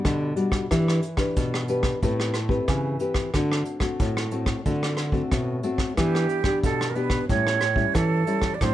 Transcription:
0.00 0.31 G3 medium
0.00 0.31 D4 medium
0.00 0.32 F#4 medium
0.05 0.67 B2 medium
0.05 0.33 D3 medium
0.05 kick medium
0.05 cross-stick medium
0.05 closed hi-hat medium
0.36 0.65 G3 medium
0.36 0.65 D4 medium
0.36 0.65 F#4 medium
0.36 closed hi-hat soft
0.52 kick medium
0.52 cross-stick medium
0.71 1.33 E3 medium
0.71 1.02 D4 medium
0.71 1.02 G4 medium
0.71 1.02 B4 medium
0.71 kick medium
0.71 cross-stick medium
0.71 closed hi-hat medium
0.88 cross-stick medium
1.02 closed hi-hat medium
1.17 1.63 D4 medium
1.17 1.63 G4 medium
1.17 1.63 B4 medium
1.17 kick medium
1.17 cross-stick medium
1.36 2.00 B2 medium
1.36 kick medium
1.36 closed hi-hat medium
1.54 cross-stick medium
1.68 1.97 D4 medium
1.68 1.97 G4 medium
1.68 1.97 B4 medium
1.68 closed hi-hat soft
1.83 kick medium
1.83 cross-stick medium
2.02 2.59 A2 loud
2.02 2.65 A3 medium
2.02 2.34 C4 medium
2.02 2.34 G4 medium
2.02 2.34 B4 medium
2.02 kick medium
2.02 closed hi-hat medium
2.20 cross-stick medium
2.34 cross-stick medium
2.34 closed hi-hat soft
2.49 2.95 C4 medium
2.49 2.95 G4 medium
2.49 2.95 B4 medium
2.49 kick medium
2.68 2.96 C#3 medium
2.68 3.31 E3 medium
2.68 kick medium
2.68 cross-stick medium
2.68 closed hi-hat medium
2.99 3.28 C4 medium
2.99 3.29 G4 medium
2.99 3.29 B4 medium
2.99 closed hi-hat soft
3.14 kick medium
3.14 cross-stick medium
3.14 closed hi-hat soft
3.34 3.97 D3 medium
3.34 3.78 A3 medium
3.34 3.79 C4 soft
3.34 3.79 F#4 medium
3.34 kick medium
3.34 cross-stick medium
3.34 closed hi-hat medium
3.52 cross-stick medium
3.65 closed hi-hat soft
3.80 4.26 A3 medium
3.80 4.26 C4 medium
3.80 4.27 F#4 medium
3.80 kick medium
3.80 cross-stick medium
3.80 closed hi-hat soft
4.00 4.63 A2 medium
4.00 kick medium
4.00 closed hi-hat medium
4.17 cross-stick medium
4.31 4.60 A3 medium
4.31 4.60 C4 medium
4.31 4.60 F#4 medium
4.31 closed hi-hat soft
4.46 kick medium
4.46 cross-stick medium
4.46 closed hi-hat soft
4.66 5.28 D3 medium
4.66 5.10 A3 soft
4.66 5.10 C4 medium
4.66 5.11 F#4 medium
4.66 kick medium
4.66 closed hi-hat medium
4.83 cross-stick medium
4.83 closed hi-hat soft
4.97 cross-stick medium
4.97 closed hi-hat soft
5.12 5.58 A3 medium
5.12 5.58 C4 medium
5.12 5.58 F#4 medium
5.12 kick medium
5.31 5.95 A2 medium
5.31 5.60 B2 medium
5.31 kick medium
5.31 cross-stick medium
5.31 closed hi-hat medium
5.63 5.92 A3 medium
5.63 5.92 C4 medium
5.63 5.92 F#4 medium
5.63 closed hi-hat soft
5.78 kick medium
5.78 cross-stick medium
5.97 6.60 E3 medium
5.97 6.42 B3 medium
5.97 6.42 D4 medium
5.97 6.59 G4 medium
5.97 6.42 G4 medium
5.97 kick medium
5.97 cross-stick medium
5.97 closed hi-hat medium
6.15 cross-stick medium
6.29 closed hi-hat medium
6.44 6.90 B3 medium
6.44 6.90 D4 medium
6.44 6.90 G4 medium
6.44 kick medium
6.44 cross-stick medium
6.63 7.26 B2 medium
6.63 6.91 A4 medium
6.63 kick medium
6.63 closed hi-hat medium
6.81 cross-stick medium
6.89 6.97 A#4 medium
6.95 7.24 B3 medium
6.95 7.24 D4 medium
6.95 7.24 G4 medium
6.95 7.29 B4 medium
6.95 closed hi-hat soft
7.10 kick medium
7.10 cross-stick medium
7.29 7.92 A2 medium
7.29 7.60 G3 medium
7.29 7.61 C#4 medium
7.29 7.61 E4 medium
7.29 7.96 C#5 medium
7.29 kick medium
7.29 closed hi-hat medium
7.47 cross-stick medium
7.61 cross-stick medium
7.61 closed hi-hat soft
7.76 8.21 G3 medium
7.76 8.22 C#4 medium
7.76 8.22 E4 medium
7.76 kick medium
7.95 8.58 E3 medium
7.95 8.56 A4 medium
7.95 kick medium
7.95 cross-stick medium
7.95 closed hi-hat medium
8.27 8.55 G3 medium
8.27 8.55 C#4 medium
8.27 8.55 E4 medium
8.27 closed hi-hat medium
8.42 kick medium
8.42 cross-stick medium
8.42 closed hi-hat soft
8.54 8.63 D5 medium
8.61 8.74 A2 medium
8.61 8.74 F#3 soft
8.61 8.74 C4 soft
8.61 8.74 D4 medium
8.61 8.74 C5 medium
8.61 kick medium
8.61 cross-stick medium
8.61 closed hi-hat medium

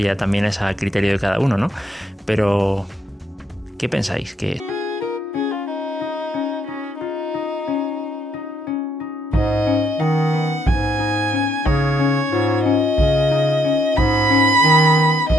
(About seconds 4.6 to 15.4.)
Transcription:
4.60 5.34 C#4 soft
4.60 5.01 D#4 soft
4.68 7.00 F4 medium
4.68 5.01 G#4 medium
5.01 6.01 D#4 medium
5.01 5.16 A#4 medium
5.34 6.33 C#4 medium
5.34 5.53 G#4 medium
5.52 5.66 F4 medium
5.67 6.63 D#4 medium
6.01 6.67 D#4 medium
6.34 7.67 C#4 medium
6.67 6.98 C#4 medium
6.67 7.34 D#4 medium
7.00 8.63 D#4 medium
7.00 9.53 F4 medium
7.34 8.33 D#4 medium
7.67 8.66 C#4 medium
8.34 9.00 D#4 medium
8.67 9.66 C#4 medium
9.00 9.33 D#4 soft
9.33 9.88 G#2 medium
9.33 9.99 D#4 medium
9.33 10.01 D#5 medium
9.33 frame drum medium
9.67 11.32 C#4 medium
9.99 10.55 D#3 medium
9.99 10.99 D#4 medium
9.99 10.68 F#5 medium
10.33 13.44 B3 medium
10.66 11.48 G#2 medium
10.66 11.67 G#5 medium
10.66 frame drum medium
10.99 11.65 D#4 medium
10.99 frame drum soft
11.33 11.99 C#4 medium
11.65 12.20 C#3 medium
11.65 13.31 D#4 medium
11.65 12.64 C#5 medium
11.65 frame drum medium
11.99 12.65 C#4 medium
12.31 12.86 G#2 medium
12.31 14.84 F4 medium
12.64 13.64 C#4 medium
12.64 13.98 D#5 medium
12.98 13.80 C#3 medium
12.98 frame drum medium
13.31 13.97 D#4 medium
13.64 14.30 C#4 medium
13.97 14.52 G#2 medium
13.97 14.63 D#4 medium
13.97 15.29 B5 loud
13.97 frame drum medium
14.30 15.39 C#4 medium
14.63 15.18 D#3 loud
14.63 15.39 D#4 medium
14.97 15.39 B3 medium
15.29 15.39 G#2 medium
15.29 15.39 D#5 medium
15.29 frame drum medium

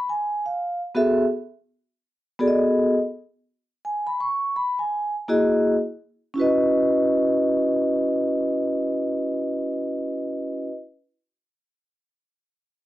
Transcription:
0.09 0.44 G#5 medium
0.46 0.80 F5 medium
0.95 1.23 B3 medium
0.95 1.23 F#4 medium
0.95 1.23 G#4 medium
0.95 1.23 A4 medium
0.95 1.24 E5 medium
2.39 2.93 B3 medium
2.39 2.94 F#4 medium
2.39 2.94 G#4 medium
2.39 2.94 A4 medium
2.39 2.48 D5 medium
2.48 2.98 D#5 medium
3.85 4.06 G#5 medium
4.07 4.20 B5 medium
4.20 4.55 C#6 medium
4.56 4.78 B5 medium
4.79 5.13 G#5 medium
5.28 5.74 A#3 medium
5.28 5.74 E4 medium
5.28 5.74 F#4 medium
5.28 5.74 G#4 medium
5.28 5.74 D#5 medium
6.34 10.66 C#4 medium
6.34 10.67 E4 medium
6.34 10.69 F#4 medium
6.40 10.71 B4 medium
6.40 10.73 D#5 medium

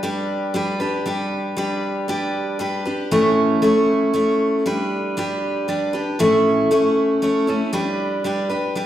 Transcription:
0.03 0.53 G3 medium
0.03 0.54 D4 medium
0.03 0.54 G4 medium
0.03 0.55 B4 medium
0.54 0.80 G3 medium
0.54 0.80 D4 medium
0.54 0.80 G4 medium
0.54 0.79 B4 medium
0.80 1.05 D4 soft
0.80 1.06 G4 soft
0.80 1.06 B4 medium
1.06 1.55 G3 medium
1.06 1.56 D4 medium
1.06 1.57 G4 medium
1.06 1.57 B4 medium
1.57 2.07 G3 medium
1.57 2.08 D4 medium
1.57 2.08 G4 medium
1.57 2.09 B4 medium
2.08 2.58 G3 medium
2.08 2.59 D4 medium
2.08 2.59 G4 medium
2.08 2.60 B4 medium
2.59 2.85 G3 medium
2.59 2.86 D4 medium
2.59 2.85 G4 medium
2.59 2.84 B4 medium
2.85 3.12 D4 soft
2.85 3.12 G4 soft
2.85 3.11 B4 soft
3.11 3.63 A2 medium
3.11 3.63 E3 medium
3.11 3.61 A3 medium
3.11 3.61 C#4 medium
3.11 3.62 E4 medium
3.11 3.63 C#5 medium
3.62 4.12 A3 medium
3.62 4.13 C#4 medium
3.62 4.14 E4 medium
3.62 4.14 C#5 medium
4.14 4.65 A3 medium
4.14 4.66 C#4 medium
4.14 4.66 E4 medium
4.14 4.66 C#5 medium
4.66 5.16 G3 medium
4.66 5.16 D4 medium
4.66 5.17 G4 medium
4.66 5.18 B4 medium
5.17 5.67 G3 medium
5.17 5.67 D4 medium
5.17 5.68 G4 medium
5.17 5.69 B4 medium
5.68 5.94 G3 medium
5.68 5.94 D4 medium
5.68 5.93 G4 medium
5.68 5.92 B4 medium
5.93 6.20 D4 soft
5.93 6.20 G4 soft
5.93 6.19 B4 soft
6.19 6.71 A2 medium
6.19 6.71 E3 medium
6.19 6.70 A3 medium
6.19 6.70 C#4 medium
6.19 6.71 E4 medium
6.19 6.71 C#5 medium
6.71 7.21 A3 medium
6.71 7.21 C#4 medium
6.71 7.22 E4 medium
6.71 7.23 C#5 medium
7.22 7.48 A3 medium
7.22 7.47 C#4 medium
7.22 7.47 E4 medium
7.22 7.46 C#5 medium
7.47 7.72 A3 soft
7.47 7.73 C#4 soft
7.47 7.73 E4 soft
7.47 7.73 C#5 soft
7.73 8.23 G3 medium
7.73 8.24 D4 medium
7.73 8.25 G4 medium
7.73 8.25 B4 medium
8.24 8.50 G3 medium
8.24 8.50 D4 medium
8.24 8.49 G4 medium
8.24 8.48 B4 medium
8.50 8.75 D4 soft
8.50 8.76 G4 soft
8.50 8.76 B4 soft
8.75 8.85 G3 medium
8.75 8.85 D4 medium
8.75 8.85 G4 medium
8.75 8.85 B4 medium

